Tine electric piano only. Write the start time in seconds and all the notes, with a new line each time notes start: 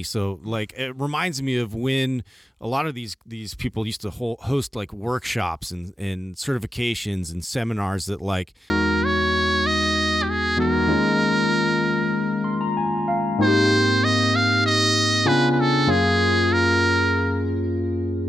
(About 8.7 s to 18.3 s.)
Already playing: E2 G#3 B3 D#4 F#4
10.57 E2 G#3 B3 D#4 F#4
10.87 D#3 G#3 A#3 C#4 F4
12.44 C6
12.61 A#5
12.77 G#5
13.08 F5
13.38 G#2 A#3 C4 D#4 F4
13.47 G4
15.25 C#3 B3 D4 F4 G#5
15.87 F#2 A#3 C#4 F4 G#4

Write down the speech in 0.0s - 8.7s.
So like it reminds me of when a lot of these these people used to host like workshops and and certifications and seminars that like